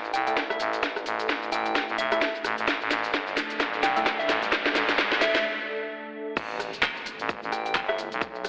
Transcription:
Already playing: A1 A3 E4 A4, riser
0.04 shaker
0.14 C2 G5, open hi-hat, shaker
0.27 A3 E4 A4 G5, closed hi-hat, shaker
0.37 kick, snare, closed hi-hat, shaker
0.50 E5, cross-stick, shaker
0.60 A1, open hi-hat, shaker
0.73 closed hi-hat, shaker
0.83 kick, snare, closed hi-hat, shaker
0.96 cross-stick, shaker
1.06 A1, open hi-hat, shaker
1.20 closed hi-hat, shaker
1.29 A1, kick, snare, shaker
1.43 shaker
1.52 A1 A3 E4 A4 G5, open hi-hat, shaker
1.65 G5, closed hi-hat, shaker
1.75 kick, snare, closed hi-hat, shaker
1.89 A1, shaker
1.98 B1 E5, open hi-hat, shaker
2.12 A3 E4 A4 E5, cross-stick, closed hi-hat, shaker
2.21 kick, snare, closed hi-hat, shaker
2.35 shaker
2.44 A1, cross-stick, open hi-hat, shaker
2.58 A1, closed hi-hat, shaker
2.68 A1 D4, kick, snare, closed hi-hat, shaker
2.81 A1, shaker
2.91 A1, snare, open hi-hat, shaker
3.04 closed hi-hat, shaker
3.14 G1, kick, snare, shaker
3.27 shaker
3.37 snare, open hi-hat, shaker
3.50 closed hi-hat, shaker
3.60 A1, kick, snare, closed hi-hat, shaker
3.73 shaker
3.83 C2 G5, snare, open hi-hat, shaker
3.96 A3 E4 A4 G5, closed hi-hat, shaker
4.06 kick, snare, closed hi-hat, shaker
4.19 E5, shaker
4.29 A1, snare, open hi-hat, shaker
4.43 closed hi-hat, shaker
4.52 kick, snare, closed hi-hat, shaker
4.66 snare, shaker
4.75 A1, snare, open hi-hat, shaker
4.89 snare, closed hi-hat, shaker
4.98 A1, kick, snare, closed hi-hat, shaker
5.12 snare, shaker
5.21 E5, snare, open hi-hat, shaker
5.35 E5, snare, closed hi-hat, shaker
6.37 A1 A3 E4 A4, kick, closed hi-hat, crash, impact, shaker
6.50 shaker
6.60 cross-stick, open hi-hat, shaker
6.73 closed hi-hat, shaker
6.83 kick, clap, closed hi-hat, shaker
6.97 shaker
7.06 open hi-hat, shaker
7.20 A1, closed hi-hat, shaker
7.29 kick, closed hi-hat, shaker
7.43 A1, shaker
7.52 G5, cross-stick, open hi-hat, shaker
7.66 G5, closed hi-hat, shaker
7.75 G1, kick, clap, closed hi-hat, shaker
7.89 E5, cross-stick, shaker
7.98 open hi-hat, shaker
8.12 B1, closed hi-hat, shaker
8.21 kick, closed hi-hat, shaker
8.35 shaker
8.45 cross-stick, open hi-hat, shaker

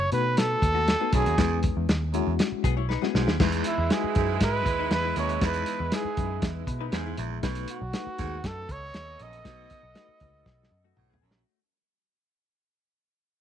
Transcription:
0.12 B2 A3 D#4 F#4 B4, closed hi-hat
0.37 A4, snare, closed hi-hat
0.62 D#2, kick, closed hi-hat
0.75 A3 F#4
0.88 snare, closed hi-hat
1.00 A3 B3 D#4 F#4 G#4 B4
1.13 B1 F#2 C#4 G#4 A4, kick, closed hi-hat
1.26 D#2 A3 F#4, closed hi-hat
1.37 E2 G#3 C#4 E4 B4, kick, snare, closed hi-hat
1.63 kick, closed hi-hat
1.77 E2
1.89 D#2, snare, closed hi-hat
2.13 F#2 G#3 C#4 E4 F#4, closed hi-hat
2.27 E2
2.39 snare, closed hi-hat
2.52 muted picked electric bass stroke
2.64 B1 B3 G#4, kick, closed hi-hat
2.77 E4 C#5
2.89 D#4 B4, snare
3.02 G#3 B3 C#4 E4 F#4 G#4, snare
3.15 B1 G#2, snare
3.27 D#2 G#3 E4, snare
3.40 E2 G#3 D#4 E4 B4, kick, snare, crash
3.52 closed hi-hat
3.64 E4, closed hi-hat
3.78 E2
3.90 G#3 D#4 E4 F#4 G#4, snare, closed hi-hat
4.04 muted picked electric bass stroke
4.15 F#2 G#2, kick, closed hi-hat
4.41 G#2 B4, kick, snare, closed hi-hat
4.66 D#2, kick, closed hi-hat
4.79 D#4 B4
4.91 E2 B3 G#4 B4, snare, closed hi-hat
5.05 G#3 E4
5.16 D#2 F#2 C#5, closed hi-hat
5.29 closed hi-hat
5.41 E2 G#3 D#4 E4 B4, kick, snare, closed hi-hat
5.45 B4
5.54 closed hi-hat
5.66 closed hi-hat
5.80 E2
5.92 G#3 D#4 E4 G#4 B4, snare, closed hi-hat
6.05 muted picked electric bass stroke
6.17 F#2, kick, closed hi-hat
6.42 E2, kick, snare, closed hi-hat
6.67 B2 B5, kick, closed hi-hat
6.81 D#4 B4
6.92 E2 G#2 B3 G#4 G#5, snare, closed hi-hat
7.06 G#3 E4
7.17 A#1 E2 E5, closed hi-hat
7.43 B1 B2 A3 D#4 F#4 B4, kick, snare, closed hi-hat
7.55 closed hi-hat
7.68 F#4, closed hi-hat
7.82 B1
7.93 A3 D#4 F#4 B4, snare, closed hi-hat
8.07 muted picked electric bass stroke
8.18 D#2 G#2, kick, closed hi-hat
8.43 F#2 B3 A4 D#5, kick, snare, closed hi-hat
8.69 C#2 C#5, kick, closed hi-hat
8.94 D#2, snare, closed hi-hat
9.19 A#1 F#2 D#5, closed hi-hat
9.33 closed hi-hat
9.44 B1 B2 A3 D#4 F#4 B4, kick, snare, closed hi-hat
9.70 kick, closed hi-hat
9.83 B1
9.95 A3 D#4 F#4 B4, snare, closed hi-hat
10.09 muted picked electric bass stroke
10.20 C#2, kick, closed hi-hat
10.46 B1, kick, snare
10.63 snare
10.71 F#2 D#5
10.84 A3 F#4
10.97 B1 A2 F#5, mid tom
11.10 B3 G#4, floor tom
11.21 A#1 F#2 C#4 A4 G#5
11.31 snare
11.35 A3 F#4

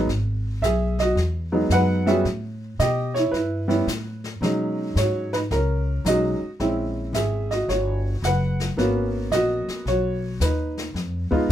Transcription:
0.07 G#1, brush sweep, snare
0.62 B1 G#4 E5, snare, hi-hat pedal
0.99 F#4 D#5, snare
1.16 E2, brush sweep, snare
1.52 F#3 G#3 B3 D#4
1.70 F#2 F#5, snare, hi-hat pedal
1.74 B4
2.06 G3 B3 C#4 F#4 G#4 E5, snare
2.25 A2, brush sweep, snare
2.79 B2 G4 D#5, snare, hi-hat pedal
3.14 E4 C#5, snare
3.31 G2 B4, brush sweep, snare
3.36 E4
3.68 G3 B3 C#4 E4, snare
3.87 A2, snare, hi-hat pedal
4.24 snare
4.41 B2 F#3 G#3 C#4 D#4, brush sweep, snare
4.96 G#2 C#5, snare, hi-hat pedal
5.00 F#4
5.33 D#4 B4, snare
5.51 C#2 C#4 A#4, brush sweep, snare
6.05 B1 F#3 G#3 C#4 D#4 F#4 D#5, snare, hi-hat pedal
6.41 muted upright bass stroke
6.60 A#1 G#3 C4 C#4 E4, brush sweep, snare
7.13 G#1 G#4 E5, snare, hi-hat pedal
7.51 F#4 D#5, snare
7.68 G1 F#4 C#5, brush sweep, snare
8.22 F#1 F#5, snare, hi-hat pedal
8.26 B4
8.60 snare
8.77 G#1 A#3 B3 C#4 F#4, brush sweep, snare
9.31 A#1 F#4 D#5, snare, hi-hat pedal
9.67 muted upright bass stroke, snare
9.85 B1 F#4 C#5, brush sweep, snare
10.40 D#2 D#4 B4, snare, hi-hat pedal
10.78 snare
10.94 F2, brush sweep, snare
11.31 G#3 B3 D#4 F4, muted upright bass stroke, kick

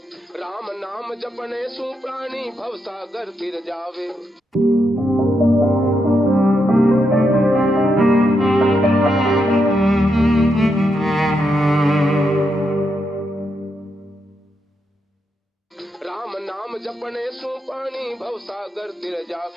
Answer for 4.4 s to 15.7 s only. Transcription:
4.54 G2 G3 A#3 D4
4.98 C4 G4
5.19 A#4
5.40 A#3 D5
5.62 C4 A#4
5.83 G4
6.04 A#3 D4
6.26 C3 G3 C4 D4 D#4
6.68 A#3 G4
6.91 C5
7.11 A3 D5
7.33 G3 C5
7.55 C4 G4
7.76 D#4
7.97 G2 G3 A#3
8.40 C4 G4
8.61 A#4
8.83 A#3 D5
9.04 C4 A#4
9.25 G4
9.48 A#3 D4
9.69 D#2 D#3 G3
10.12 A#3
10.55 A3
10.76 G3
10.98 D#3
11.40 D3 G3 G4 A#4 D5

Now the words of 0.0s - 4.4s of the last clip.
राम नाम जपने सु प्राणी भव सागर तिर जावे।